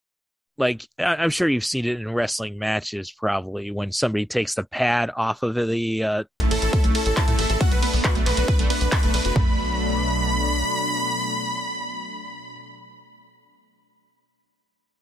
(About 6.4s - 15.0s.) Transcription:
Already playing: analog synth pad A3 C#4 E4
6.40 analog synth bass A1, synth pluck A3, closed hi-hat
6.51 analog synth bass A1, supersaw synth A4, grand piano A4, open hi-hat, ride
6.62 analog synth bass A1, supersaw synth A4, synth pluck A4, grand piano A4, closed hi-hat
6.73 supersaw synth A4, grand piano A4, synth pluck E5, kick, closed hi-hat
6.84 analog synth bass A1, synth pluck A3, closed hi-hat
6.95 synth pluck C#4, supersaw synth A4, grand piano A4, open hi-hat, ride
7.06 analog synth bass A1, supersaw synth A4, grand piano A4, closed hi-hat
7.17 synth pluck E4, supersaw synth A4 A5, grand piano A5, kick, clap, closed hi-hat
7.28 analog synth bass A2, synth pluck A3, supersaw synth A4, grand piano A4, closed hi-hat
7.39 analog synth bass A1, supersaw synth A4, grand piano A4, synth pluck E5, open hi-hat, ride
7.50 analog synth bass A1, supersaw synth A4, synth pluck A4, grand piano A4, closed hi-hat
7.61 synth pluck A3, analog synth pad B3 D4, supersaw synth F#4 F#5, grand piano F#5, kick, closed hi-hat
7.72 analog synth bass B1, supersaw synth B4, grand piano B4, closed hi-hat
7.82 synth pluck B3, supersaw synth B4, grand piano B4, open hi-hat, ride
7.93 analog synth bass B1, synth pluck B3, open hi-hat
8.04 synth pluck F#4, supersaw synth B4, grand piano B4, kick, clap, closed hi-hat
8.15 analog synth bass B1, synth pluck A3, closed hi-hat
8.26 analog synth bass B1, supersaw synth B4, grand piano B4, clap, open hi-hat, ride
8.37 analog synth bass B1, synth pluck F#4, supersaw synth B4, grand piano B4, closed hi-hat
8.48 supersaw synth B4, synth pluck B4, kick, closed hi-hat
8.59 analog synth bass B1, synth pluck A3, closed hi-hat
8.70 synth pluck B3, supersaw synth B4, grand piano B4, open hi-hat, ride
8.81 analog synth bass B1, supersaw synth B4, grand piano B4, closed hi-hat
8.92 synth pluck D4, supersaw synth B4 B5, grand piano B5, kick, clap, closed hi-hat
9.03 analog synth bass F#1, synth pluck A3, supersaw synth B4, grand piano B4, closed hi-hat
9.14 analog synth bass B1, supersaw synth B4, synth pluck B4, grand piano B4, open hi-hat, ride
9.25 analog synth bass F#1, synth pluck F#4, supersaw synth B4, grand piano B4, closed hi-hat
9.36 analog synth bass B1, analog synth pad B2 F#3 A3 D4, synth pluck A3, supersaw synth B5, grand piano B5, kick, floor tom

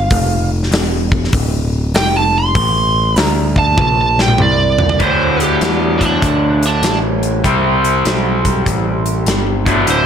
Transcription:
Already playing: lead electric guitar F5
0.10 picked electric bass F1, kick, open hi-hat
0.63 snare
0.71 picked electric bass E1, snare, open hi-hat
1.12 kick
1.24 snare
1.33 picked electric bass D1, kick, open hi-hat
1.94 picked electric bass F1, lead electric guitar G5, snare, open hi-hat
2.17 lead electric guitar A5
2.38 lead electric guitar C6
2.55 picked electric bass A1, kick, open hi-hat
3.16 picked electric bass D2, lead electric guitar A#5, snare, open hi-hat
3.56 lead electric guitar A5, kick
3.77 picked electric bass A#1, lead electric guitar A5, kick, high tom
4.01 lead electric guitar A5
4.19 lead electric guitar G5, snare
4.28 mid tom
4.38 picked electric bass C2, lead electric guitar D5, mid tom
4.78 floor tom
4.89 floor tom
5.00 overdriven electric guitar D2 A2 D3, picked electric bass D2, lead electric guitar C5, kick, closed hi-hat
5.40 lead electric guitar G4, closed hi-hat
5.61 picked electric bass E2, snare, closed hi-hat
6.01 lead electric guitar D4, kick, closed hi-hat
6.22 picked electric bass D2, kick, closed hi-hat
6.63 lead electric guitar D4, closed hi-hat
6.82 picked electric bass A1, snare, closed hi-hat
7.23 closed hi-hat
7.44 picked electric bass C2, overdriven electric guitar C3 G3 C4, kick, closed hi-hat
7.85 closed hi-hat
8.05 picked electric bass B1, snare, closed hi-hat
8.45 kick, closed hi-hat
8.66 picked electric bass A1, kick, closed hi-hat
9.06 closed hi-hat
9.26 picked electric bass G1, snare, closed hi-hat
9.66 overdriven electric guitar D2 A2 D3, kick, closed hi-hat
9.87 picked electric bass D1, lead electric guitar C5, closed hi-hat

